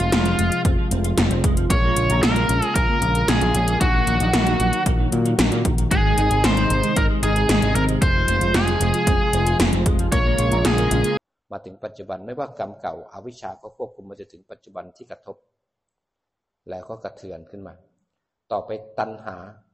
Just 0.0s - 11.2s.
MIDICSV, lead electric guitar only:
0, 0, Header, 1, 2, 480
1, 0, Start_track
1, 0, Tempo, 526316
1, 1552, Time_signature, 4, 2, 24, 8
1, 10190, End_track
2, 0, Start_track
2, 0, Title_t, "Lead electric guitar"
2, 0, Program_c, 0, 29
2, 0, Note_on_c, 0, 65, 83
2, 557, Note_off_c, 0, 65, 0
2, 1552, Note_on_c, 0, 73, 109
2, 2027, Note_off_c, 0, 73, 0
2, 2031, Note_on_c, 0, 70, 99
2, 2501, Note_off_c, 0, 70, 0
2, 2511, Note_on_c, 0, 70, 96
2, 2992, Note_on_c, 0, 68, 89
2, 3006, Note_off_c, 0, 70, 0
2, 3439, Note_off_c, 0, 68, 0
2, 3474, Note_on_c, 0, 66, 84
2, 4397, Note_off_c, 0, 66, 0
2, 5392, Note_on_c, 0, 68, 97
2, 5873, Note_on_c, 0, 72, 111
2, 5887, Note_off_c, 0, 68, 0
2, 6355, Note_on_c, 0, 70, 100
2, 6367, Note_off_c, 0, 72, 0
2, 6419, Note_off_c, 0, 70, 0
2, 6595, Note_on_c, 0, 68, 93
2, 7072, Note_off_c, 0, 68, 0
2, 7075, Note_on_c, 0, 70, 80
2, 7140, Note_off_c, 0, 70, 0
2, 7314, Note_on_c, 0, 72, 106
2, 7795, Note_on_c, 0, 68, 78
2, 7808, Note_off_c, 0, 72, 0
2, 8717, Note_off_c, 0, 68, 0
2, 9231, Note_on_c, 0, 73, 108
2, 9712, Note_on_c, 0, 68, 95
2, 9726, Note_off_c, 0, 73, 0
2, 10190, Note_off_c, 0, 68, 0
2, 10190, End_track
0, 0, End_of_file